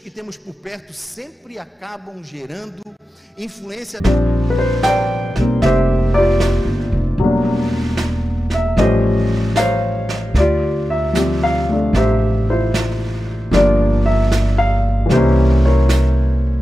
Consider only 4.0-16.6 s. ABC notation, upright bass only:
X:1
M:4/4
L:1/8
Q:"Swing" 1/4=76
K:Dm
V:1 name="Upright bass" clef=bass
B,,,3 =B,,, F,,,2- (3F,,, G,,, F,,, | E,,,4 A,,,4 | D,,4 A,,,4 | G,,,4 C,,4 |]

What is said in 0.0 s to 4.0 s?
que temos por perto sempre acabam gerando influência